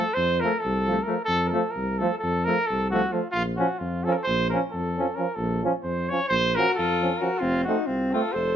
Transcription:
0.00 0.15 A4 loud
0.14 0.43 F2 loud
0.14 0.42 C5 loud
0.40 0.51 F3 medium
0.40 0.52 A3 medium
0.40 0.61 A#4 loud
0.59 1.04 A4 loud
0.65 0.99 C2 loud
0.87 0.95 F3 medium
0.87 0.97 A3 medium
1.03 1.15 A3 medium
1.03 1.24 A#4 medium
1.09 1.16 F3 medium
1.25 1.54 F2 loud
1.25 1.45 A4 loud
1.46 1.72 A4 loud
1.46 1.50 A#4 medium
1.52 1.62 F3 medium
1.52 1.61 A3 medium
1.70 2.00 A#4 medium
1.76 2.02 C2 loud
1.98 2.10 F3 medium
1.98 2.09 A3 medium
1.98 2.18 A4 loud
2.18 2.46 A4 loud
2.23 2.49 F2 loud
2.45 2.55 A3 medium
2.45 2.68 A#4 loud
2.49 2.57 F3 medium
2.66 2.90 A4 loud
2.71 3.05 C2 loud
2.90 3.01 F3 medium
2.90 3.01 A3 medium
2.90 3.14 F#4 loud
3.12 3.20 F3 medium
3.12 3.20 A3 medium
3.12 3.30 F4 medium
3.31 3.59 A#1 loud
3.31 3.43 F4 loud
3.56 3.67 F3 medium
3.56 3.66 C#4 medium
3.56 3.80 F#4 medium
3.79 4.06 F2 loud
3.79 4.06 F4 medium
4.04 4.15 F3 medium
4.04 4.15 C#4 medium
4.04 4.13 A4 loud
4.11 4.23 A4 medium
4.11 4.15 A#4 medium
4.23 4.49 C5 loud
4.28 4.54 A#1 loud
4.50 4.61 F3 medium
4.50 4.61 C#4 medium
4.50 4.60 A#4 medium
4.72 5.09 F2 loud
4.72 5.17 A4 medium
4.98 5.07 F3 medium
4.98 5.06 C#4 medium
5.15 5.26 F3 medium
5.15 5.24 C#4 soft
5.15 5.37 A#4 medium
5.35 5.63 A#1 loud
5.35 5.63 A4 loud
5.64 5.72 F3 medium
5.64 5.72 C#4 medium
5.83 6.10 F2 loud
5.83 6.10 C5 loud
6.09 6.19 F3 medium
6.09 6.19 C#4 medium
6.09 6.28 C#5 loud
6.28 6.57 A#1 loud
6.28 6.57 C5 loud
6.55 6.66 F3 medium
6.55 6.66 C#4 medium
6.55 6.78 F#4 medium
6.55 6.74 A#4 loud
6.75 7.23 F4 medium
6.75 7.19 A4 loud
6.79 7.13 F2 medium
7.02 7.10 F3 medium
7.02 7.10 C#4 medium
7.17 7.28 C#4 medium
7.17 7.40 A#4 medium
7.22 7.29 F3 medium
7.22 7.43 F#4 medium
7.38 7.67 F1 loud
7.38 7.66 C4 loud
7.38 7.63 F4 loud
7.64 7.75 C4 medium
7.64 7.88 D#4 medium
7.64 7.87 F#4 medium
7.68 7.76 A3 medium
7.86 8.14 C2 medium
7.86 8.15 C4 medium
7.86 8.13 F4 medium
8.11 8.22 A3 medium
8.11 8.21 C4 medium
8.11 8.36 F4 medium
8.11 8.34 A4 loud
8.32 8.55 F1 loud
8.32 8.55 A4 medium
8.32 8.55 C5 loud

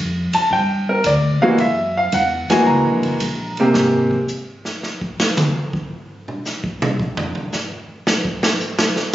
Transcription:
0.00 0.31 F2 medium
0.33 0.51 A5 medium
0.33 muted upright bass stroke soft
0.33 ride medium
0.50 1.03 G2 medium
0.50 0.88 G5 medium
0.50 kick soft
0.89 1.05 A#4 medium
1.04 1.39 D2 medium
1.04 1.42 D5 medium
1.04 kick soft
1.04 hi-hat pedal medium
1.04 ride medium
1.41 1.57 E3 medium
1.41 1.57 G#3 medium
1.41 1.57 A#3 medium
1.41 1.58 F#4 medium
1.41 1.58 F5 medium
1.41 muted upright bass stroke soft
1.58 2.11 F#2 medium
1.58 1.96 E5 medium
1.58 kick soft
1.58 ride medium
1.97 2.13 F5 medium
2.12 2.47 E2 loud
2.12 2.50 F#5 medium
2.12 kick soft
2.12 hi-hat pedal soft
2.12 ride medium
2.49 3.18 E3 medium
2.49 3.18 G#3 medium
2.49 3.18 A#3 medium
2.49 3.18 F#4 medium
2.49 2.67 G#5 medium
2.49 muted upright bass stroke soft
2.49 snare medium
2.49 ride medium
2.66 2.84 C#2 medium
2.66 3.54 A#5 medium
2.66 kick soft
2.84 3.02 A#1 medium
3.02 3.19 F#1 medium
3.02 ride medium
3.20 3.73 A#1 medium
3.20 kick soft
3.20 hi-hat pedal medium
3.20 ride medium
3.57 4.13 C3 medium
3.57 4.13 G#3 medium
3.57 4.13 A#3 medium
3.57 4.14 G4 medium
3.57 ride soft
3.74 4.11 G#1 medium
3.74 snare medium
4.11 kick medium
4.28 hi-hat pedal medium
4.65 snare soft
4.83 snare soft
5.01 kick medium
5.20 snare loud
5.37 hi-hat pedal medium
5.37 high tom loud
5.73 kick medium
6.28 mid tom soft
6.45 snare soft
6.45 hi-hat pedal medium
6.64 kick medium
6.82 mid tom loud
7.00 kick medium
7.17 floor tom loud
7.35 floor tom medium
7.52 snare soft
7.52 hi-hat pedal medium
8.07 snare loud
8.25 kick medium
8.43 snare loud
8.60 hi-hat pedal medium
8.79 snare loud
8.96 snare medium

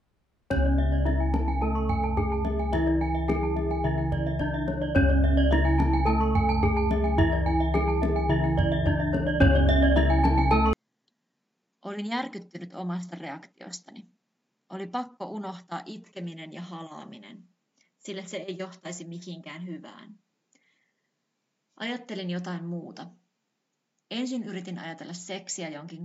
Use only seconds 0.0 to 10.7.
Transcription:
0.50 1.62 C#3 soft
0.50 1.06 C#4 soft
0.50 2.14 C#4 soft
0.50 0.65 C#5 soft
0.50 kendang low soft
0.56 3.83 C#2 medium
0.65 0.79 D5 soft
0.65 kendang slap soft
0.78 0.92 E5 soft
0.78 kendang slap soft
0.92 1.06 D5 soft
1.05 1.15 D4 soft
1.05 1.62 E4 soft
1.05 1.20 E5 soft
1.05 kendang high soft
1.20 1.34 G#5 soft
1.34 1.48 A5 soft
1.34 kendang high soft
1.48 1.62 G#5 soft
1.48 kendang slap soft
1.61 2.73 A3 soft
1.61 2.18 A4 soft
1.61 1.76 A5 soft
1.75 1.90 C#6 soft
1.75 kendang slap soft
1.89 2.04 G#5 soft
1.89 kendang slap soft
1.89 kendang low soft
2.03 2.18 A5 soft
2.03 kendang slap soft
2.17 2.26 D4 soft
2.17 2.73 G#4 soft
2.17 2.31 G#5 soft
2.17 kendang slap soft
2.17 kendang low soft
2.32 2.46 A5 soft
2.45 2.59 E5 soft
2.45 kendang high soft
2.59 2.73 G#5 soft
2.59 kendang slap soft
2.73 3.83 E3 soft
2.73 3.29 E4 soft
2.73 4.36 E4 medium
2.73 2.87 E5 soft
2.73 kendang low soft
2.87 3.01 D5 soft
2.87 kendang slap soft
3.01 3.15 G#5 soft
3.01 kendang slap soft
3.15 3.29 E5 soft
3.28 3.37 D4 soft
3.28 3.84 G#4 soft
3.28 3.42 G#5 soft
3.28 kendang high soft
3.43 3.57 A5 soft
3.56 3.70 E5 soft
3.56 kendang high soft
3.71 3.85 G#5 soft
3.71 kendang slap soft
3.84 5.47 C#3 medium
3.84 4.95 E3 soft
3.84 4.40 E4 soft
3.84 3.98 E5 soft
3.98 4.12 G#5 soft
3.98 kendang slap soft
4.12 4.26 D5 soft
4.12 kendang slap soft
4.12 kendang low soft
4.26 4.40 E5 soft
4.26 kendang slap soft
4.39 4.48 D4 soft
4.39 4.96 D4 soft
4.39 4.54 D5 soft
4.39 kendang slap soft
4.39 kendang low soft
4.54 4.68 E5 soft
4.68 4.82 C#5 soft
4.68 kendang high soft
4.82 4.96 D5 soft
4.82 kendang slap soft
4.95 6.07 C#3 medium
4.95 5.51 C#4 medium
4.95 6.58 C#4 soft
4.95 5.09 C#5 medium
4.95 kendang low soft
5.01 8.28 C#2 medium
5.09 5.23 D5 soft
5.09 kendang slap soft
5.24 5.38 E5 soft
5.24 kendang slap soft
5.37 5.51 D5 soft
5.51 5.59 D4 soft
5.51 6.07 E4 medium
5.51 5.65 E5 medium
5.51 kendang high soft
5.65 5.79 G#5 soft
5.79 5.93 A5 soft
5.79 kendang high soft
5.93 6.07 G#5 soft
5.93 kendang slap soft
6.05 7.18 A3 soft
6.05 6.62 A4 medium
6.05 6.20 A5 medium
6.21 6.34 C#6 soft
6.21 kendang slap soft
6.35 6.49 G#5 soft
6.35 kendang slap soft
6.35 kendang low soft
6.49 6.63 A5 soft
6.49 kendang slap soft
6.63 6.71 D4 soft
6.63 7.18 G#4 medium
6.63 6.76 G#5 medium
6.63 kendang slap soft
6.63 kendang low soft
6.77 6.90 A5 soft
6.91 7.04 E5 soft
6.91 kendang high soft
7.04 7.18 G#5 soft
7.04 kendang slap soft
7.18 8.29 E3 soft
7.18 8.81 E4 medium
7.18 7.74 E4 medium
7.18 7.32 E5 medium
7.18 kendang low soft
7.32 7.46 D5 soft
7.32 kendang slap soft
7.46 7.60 G#5 soft
7.46 kendang slap soft
7.60 7.74 E5 soft
7.74 7.82 D4 soft
7.74 8.29 G#4 medium
7.74 7.88 G#5 medium
7.74 kendang slap soft
7.74 kendang high soft
7.88 8.01 A5 soft
8.02 8.15 E5 soft
8.02 kendang high soft
8.16 8.29 G#5 soft
8.16 kendang slap soft
8.29 9.92 C#3 medium
8.29 9.40 E3 soft
8.29 8.85 E4 medium
8.29 8.43 E5 soft
8.44 8.57 G#5 soft
8.44 kendang slap soft
8.57 8.71 D5 soft
8.57 kendang slap soft
8.57 kendang low soft
8.72 8.85 E5 soft
8.72 kendang slap soft
8.85 8.93 D4 soft
8.85 9.41 D4 soft
8.85 8.99 D5 soft
8.85 kendang slap soft
8.85 kendang low soft
9.00 9.13 E5 soft
9.13 9.27 C#5 soft
9.13 kendang slap soft
9.13 kendang high soft
9.27 9.40 D5 soft
9.27 kendang slap soft
9.40 10.51 C#3 medium
9.40 9.96 C#4 medium
9.40 10.73 C#4 medium
9.40 9.54 C#5 medium
9.40 kendang low medium
9.45 10.73 C#2 medium
9.55 9.68 D5 medium
9.55 kendang slap soft
9.69 9.82 E5 medium
9.69 kendang slap soft
9.83 9.96 D5 medium
9.96 10.04 D4 soft
9.96 10.52 E4 medium
9.96 10.10 E5 medium
9.96 kendang high soft
10.10 10.24 G#5 medium
10.24 10.37 A5 medium
10.24 kendang high soft
10.38 10.51 G#5 medium
10.38 kendang slap soft
10.51 10.73 A3 medium
10.51 10.73 A4 medium
10.51 10.65 A5 medium
10.66 10.73 C#6 medium
10.66 kendang slap soft

